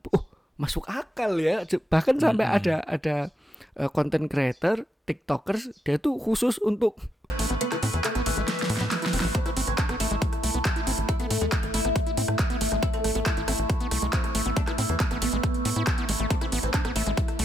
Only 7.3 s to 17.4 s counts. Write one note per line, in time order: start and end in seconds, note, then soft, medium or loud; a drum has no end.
7.30 9.34 A3 medium
7.30 7.78 C4 medium
7.30 7.52 D4 medium
7.30 9.37 B4 medium
7.39 7.46 A1 loud
7.39 7.46 A3 medium
7.39 open hi-hat loud
7.50 7.57 A1 medium
7.50 7.55 B3 medium
7.50 closed hi-hat soft
7.61 7.65 A3 medium
7.61 7.65 B3 loud
7.61 closed hi-hat medium
7.72 7.76 E3 medium
7.72 7.76 E4 loud
7.72 cross-stick medium
7.72 clap soft
7.72 closed hi-hat soft
7.83 7.90 A2 medium
7.83 7.87 C4 loud
7.83 open hi-hat loud
7.93 8.01 E2 medium
7.93 7.98 E3 medium
7.93 closed hi-hat soft
8.04 8.09 A3 medium
8.04 clap loud
8.04 closed hi-hat loud
8.15 8.22 A1 medium
8.15 8.20 E3 medium
8.15 8.22 B3 loud
8.15 cross-stick soft
8.15 closed hi-hat soft
8.26 8.33 A1 medium
8.26 9.26 E3 loud
8.26 8.31 A3 medium
8.26 open hi-hat loud
8.37 8.44 A1 medium
8.37 8.42 G#3 loud
8.48 8.51 A3 loud
8.48 snare medium
8.48 closed hi-hat loud
8.59 snare medium
8.59 closed hi-hat soft
8.70 8.77 A2 loud
8.70 8.76 A3 medium
8.70 open hi-hat loud
8.77 8.88 A2 medium
8.77 8.85 B3 medium
8.77 snare medium
8.77 closed hi-hat soft
8.91 8.96 A3 medium
8.91 snare medium
8.91 clap loud
8.91 closed hi-hat loud
9.02 9.07 E4 loud
9.02 snare loud
9.02 closed hi-hat soft
9.13 9.20 E1 loud
9.13 9.18 C4 loud
9.13 open hi-hat loud
9.20 9.31 A1 medium
9.20 snare loud
9.20 open hi-hat medium
9.35 9.39 A3 medium
9.35 17.45 A3 medium
9.35 9.42 C4 medium
9.35 9.39 D4 loud
9.35 17.45 E4 medium
9.35 kick loud
9.35 closed hi-hat loud
9.46 9.50 E3 medium
9.46 9.53 C4 medium
9.46 9.50 E4 loud
9.46 cross-stick soft
9.46 closed hi-hat soft
9.57 9.64 A1 medium
9.57 9.61 C4 loud
9.57 open hi-hat loud
9.67 9.75 A1 medium
9.67 9.72 E3 medium
9.67 9.74 C4 medium
9.67 closed hi-hat soft
9.78 9.85 C4 medium
9.78 9.83 D4 medium
9.78 kick loud
9.78 clap loud
9.78 closed hi-hat loud
9.89 9.96 A1 medium
9.89 9.94 E3 medium
9.89 9.96 B3 loud
9.89 cross-stick medium
9.89 closed hi-hat soft
10.00 10.07 A1 medium
10.00 10.07 A3 medium
10.00 11.00 E4 loud
10.00 open hi-hat loud
10.11 10.18 A1 medium
10.11 10.15 G#3 loud
10.11 closed hi-hat soft
10.22 10.24 A3 loud
10.22 kick loud
10.22 closed hi-hat loud
10.33 cross-stick soft
10.33 closed hi-hat soft
10.43 10.51 C2 loud
10.43 10.50 A3 medium
10.43 open hi-hat loud
10.54 10.62 C2 medium
10.54 10.59 B3 medium
10.54 closed hi-hat soft
10.65 10.70 A3 medium
10.65 kick loud
10.65 cross-stick soft
10.65 clap loud
10.65 closed hi-hat loud
10.76 10.81 E4 loud
10.76 closed hi-hat soft
10.87 10.94 A1 loud
10.87 10.92 C4 loud
10.87 open hi-hat loud
10.98 11.05 A1 medium
10.98 closed hi-hat soft
11.09 11.13 E4 loud
11.09 kick loud
11.09 cross-stick medium
11.09 closed hi-hat loud
11.20 11.24 A3 medium
11.20 11.26 B3 loud
11.20 closed hi-hat soft
11.30 11.38 A2 medium
11.30 11.37 A3 medium
11.30 open hi-hat loud
11.41 11.49 E2 medium
11.41 11.46 G#3 loud
11.41 11.46 A3 medium
11.41 closed hi-hat soft
11.52 11.55 A3 loud
11.52 11.57 E4 medium
11.52 kick loud
11.52 cross-stick soft
11.52 clap loud
11.52 closed hi-hat loud
11.63 11.70 A1 medium
11.63 11.68 A3 medium
11.63 closed hi-hat soft
11.74 11.81 A1 loud
11.74 11.81 A3 medium
11.74 12.74 E4 medium
11.74 open hi-hat loud
11.85 11.92 A1 medium
11.85 11.89 B3 medium
11.85 cross-stick soft
11.85 closed hi-hat soft
11.96 12.00 A3 medium
11.96 kick loud
11.96 closed hi-hat loud
12.07 12.11 E4 loud
12.07 closed hi-hat soft
12.17 12.25 A2 medium
12.17 12.22 C4 loud
12.17 open hi-hat loud
12.28 12.36 A2 medium
12.28 cross-stick medium
12.28 closed hi-hat soft
12.39 kick loud
12.39 clap loud
12.39 closed hi-hat medium
12.50 12.57 B3 loud
12.50 closed hi-hat soft
12.61 12.68 A1 medium
12.61 12.68 A3 medium
12.61 open hi-hat loud
12.72 12.79 A1 medium
12.72 12.76 G#3 loud
12.72 cross-stick soft
12.72 closed hi-hat soft
12.83 12.85 A3 loud
12.83 12.90 C4 medium
12.83 12.87 E4 loud
12.83 kick loud
12.83 closed hi-hat medium
12.93 12.98 A3 medium
12.93 13.00 C4 medium
12.93 closed hi-hat soft
13.04 13.12 A1 medium
13.04 13.11 A3 medium
13.04 cross-stick soft
13.04 open hi-hat loud
13.15 13.22 A1 medium
13.15 13.20 A3 medium
13.15 13.20 B3 medium
13.15 closed hi-hat soft
13.26 13.31 A3 medium
13.26 13.31 E4 medium
13.26 kick loud
13.26 clap loud
13.26 closed hi-hat medium
13.37 13.44 A1 medium
13.37 13.42 A3 medium
13.37 13.42 E4 loud
13.37 closed hi-hat soft
13.48 13.55 A1 medium
13.48 13.52 C4 loud
13.48 14.48 E4 loud
13.48 cross-stick medium
13.48 open hi-hat loud
13.59 13.66 A1 medium
13.59 closed hi-hat soft
13.70 kick loud
13.70 closed hi-hat medium
13.80 13.87 B3 loud
13.80 closed hi-hat soft
13.91 13.99 C2 loud
13.91 13.98 A3 medium
13.91 cross-stick soft
13.91 open hi-hat loud
14.02 14.09 C2 medium
14.02 14.07 G#3 loud
14.02 closed hi-hat soft
14.13 14.16 A3 loud
14.13 14.74 C4 medium
14.13 kick loud
14.13 clap loud
14.13 closed hi-hat medium
14.24 cross-stick soft
14.24 closed hi-hat soft
14.35 14.42 A1 loud
14.35 14.42 A3 medium
14.35 open hi-hat loud
14.46 14.53 A1 medium
14.46 14.50 B3 medium
14.46 closed hi-hat soft
14.56 14.61 A3 medium
14.56 14.61 D4 loud
14.56 kick loud
14.56 closed hi-hat medium
14.67 14.72 E3 medium
14.67 14.72 E4 loud
14.67 cross-stick medium
14.67 clap soft
14.67 closed hi-hat soft
14.78 14.86 A2 medium
14.78 14.83 C4 loud
14.78 open hi-hat loud
14.89 14.96 E2 medium
14.89 14.94 E3 medium
14.89 closed hi-hat soft
15.00 15.05 D4 medium
15.00 kick loud
15.00 clap loud
15.00 closed hi-hat medium
15.11 15.18 A1 medium
15.11 15.16 E3 medium
15.11 15.18 B3 loud
15.11 cross-stick soft
15.11 closed hi-hat soft
15.22 15.29 A1 medium
15.22 15.29 A3 medium
15.22 16.22 B3 loud
15.22 open hi-hat loud
15.33 15.40 A1 medium
15.33 15.37 G#3 loud
15.33 closed hi-hat soft
15.43 15.46 A3 loud
15.43 kick loud
15.43 cross-stick soft
15.43 closed hi-hat medium
15.54 closed hi-hat soft
15.65 15.72 A2 loud
15.65 15.70 A3 medium
15.65 open hi-hat loud
15.76 15.83 A2 medium
15.76 15.83 E4 loud
15.76 closed hi-hat soft
15.87 kick loud
15.87 cross-stick medium
15.87 clap loud
15.87 closed hi-hat medium
15.98 16.05 B3 loud
15.98 closed hi-hat soft
16.09 16.16 A1 loud
16.09 16.11 G#3 loud
16.09 open hi-hat loud
16.20 16.27 A1 medium
16.20 16.26 A3 medium
16.20 closed hi-hat soft
16.30 16.35 A3 medium
16.30 16.37 C4 medium
16.30 16.35 D4 loud
16.30 kick loud
16.30 closed hi-hat medium
16.41 16.46 E3 medium
16.41 16.48 C4 medium
16.41 16.46 E4 loud
16.41 cross-stick soft
16.41 closed hi-hat soft
16.52 16.59 A1 loud
16.52 16.59 B3 loud
16.52 open hi-hat loud
16.63 16.70 A1 medium
16.63 16.68 E3 medium
16.63 16.70 C4 medium
16.63 closed hi-hat soft
16.74 16.79 D4 medium
16.74 kick loud
16.74 clap loud
16.74 closed hi-hat medium
16.85 16.92 A1 medium
16.85 16.89 E3 medium
16.85 16.92 B3 loud
16.85 cross-stick medium
16.85 closed hi-hat soft
16.96 17.03 A1 medium
16.96 17.03 A3 medium
16.96 17.45 E4 loud
16.96 open hi-hat loud
17.07 17.14 A1 medium
17.07 17.11 G#3 loud
17.07 closed hi-hat soft
17.17 17.20 A3 loud
17.17 kick loud
17.17 closed hi-hat medium
17.28 cross-stick soft
17.28 closed hi-hat soft
17.39 17.45 C2 loud
17.39 17.45 A3 medium
17.39 open hi-hat loud